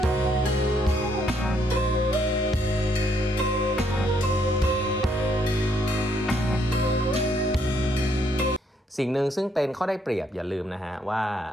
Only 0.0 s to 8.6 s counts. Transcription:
Already playing: F#4
0.02 C2 G#3 D#4 F#4 A#4 C5 D#5, kick, ride
0.45 G#4, ride
0.87 kick, ride
1.28 A#1 G#2 F#3 C4 D#4, snare, ride
1.70 C5, ride
2.13 D#5, ride
2.53 G#1, kick, ride
2.95 ride
3.37 C5, ride
3.78 F#1 G#2 F#3 C4 D#4 A#4, snare, ride
4.21 C5, ride
4.61 C5, kick, ride
5.03 G#1 G#3 C4 D#4 F#4 A#4 C5 D#5, kick, ride
5.46 ride
5.87 ride
6.29 A#1 G#2 F#3 C4 D#4, snare, ride
6.72 C5, ride
7.13 D#5, snare, ride
7.54 C2, kick, ride
7.96 ride
8.38 C5, ride

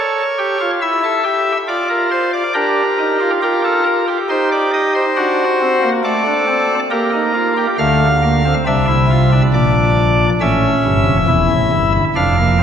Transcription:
Already playing: A4 C#5
0.38 G4
0.61 F4
0.82 E4 E5
1.03 A4
1.24 G4
1.68 F4 D5
1.90 A#4
2.11 C5
2.33 D5
2.54 D4 G4 A#4
2.98 D#4
3.20 F4
3.42 F4 G4 A#4
3.64 A4
3.86 A#4
4.08 G4
4.29 D#4 C5
4.52 D5
4.74 D#5
4.95 C5
5.17 D4 F#4
5.61 C4
5.82 A#3
6.04 A3 A4 D5
6.26 D4
6.47 C4
6.91 A#3 G4 A#4
7.13 D#4
7.34 F4
7.57 G4
7.78 D2 D3 A3 F5
8.22 A#3
8.45 C4
8.66 C2 C3 D4 E5
8.88 E4
9.10 F4
9.32 D4
9.54 A#1 A#2 D5
10.41 A1 A2 C#4 E5
10.85 G1 G2
11.05 F1 F2
11.28 E1 E2 E4
11.51 A1 A2
11.72 G1 G2
12.15 F1 F2 D4 F5
12.38 A#3
12.59 C4

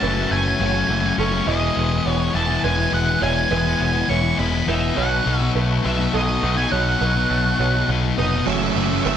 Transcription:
Already playing: F#2 C#3 C#4 E4 A4 C#5 F#5 A5
0.01 F#1 E3 F#3 A3 C#4 F#4 B4
0.16 A3 C#4 F#4
0.31 F#1 A3 G#5
0.59 F#1 C#3 F#3 A3 C#4 F#4 C#5
0.73 A3 C#4 F#4
0.88 F#1 E3 F#3 A3 C#4 F#4
1.03 A3 C#4 F#4
1.17 F#1 F#3 A3 C#4 F#4 A4 C#5
1.31 A3 C#4 F#4
1.45 E1 E3 G#3 B3 E4 B4 D#5 G#5
1.75 E1 E3 G#3 B3 E4
1.90 G#3 B3 E4
2.05 E1 B3 C#5
2.12 C#5
2.34 E1 E3 G#3 B3 E4 A5
2.48 G#3 B3 E4
2.63 E1 E3 G#3 B3 E4 B4 G#5
2.77 G#3 B3 E4
2.91 E1 E3 G#3 B3 E4 F#5
3.06 G#3 B3 E4
3.20 E1 E3 G#3 B3 E4 C#5 G#5
3.50 E1 E3 G#3 B3 E4 B4
3.64 G#3 B3 E4
3.80 E1 B3
4.08 E1 E3 G#3 B3 E4 C#5 C#6
4.22 G#3 B3 E4
4.37 E1 E3 G#3 B3 E4 B5
4.51 G#3 B3 E4
4.66 E1 E3 G#3 B3 D#4 E4 B4 E5
4.81 G#3 B3 E4
4.95 B1 B2 F#3 B3 D#4 F#4 A4 C#5 F#5
5.25 B1 B2 F#3 B3 D#4
5.39 F#3 B3 D#4 E5
5.55 B1 A3 B4
5.83 B1 B2 F#3 B3 D#4 E5
5.97 F#3 B3 D#4
6.12 B1 B2 F#3 B3 D#4 A4 D#5
6.27 F#3 B3 D#4
6.41 B1 B2 F#3 B3 D#4
6.55 F#3 B3 D#4 G#5
6.71 B1 B2 F#3 B3 D#4 C#5 F#5
7.00 B1 B2 F#3 B3 D#4 B4
7.15 F#3 B3 D#4
7.30 B1 A3
7.59 B1 B2 F#3 B3 D#4 C#5
7.73 F#3 B3 D#4
7.88 B1 B2 F#3 B3 D#4
8.03 F#3 B3 D#4
8.17 F1 B2 F#3 B3 D#4 B4 D#5
8.32 F#3 B3 D#4
8.47 F#1 F#2 C#3 F#3 A3 C#4 C#5 E5
8.75 F#1 C#3 E3 F#3 A3 C#4
8.90 F#3 A3 C#4
9.05 F#1 F#2 C#3 F#3 A3 C#4 B4 E5

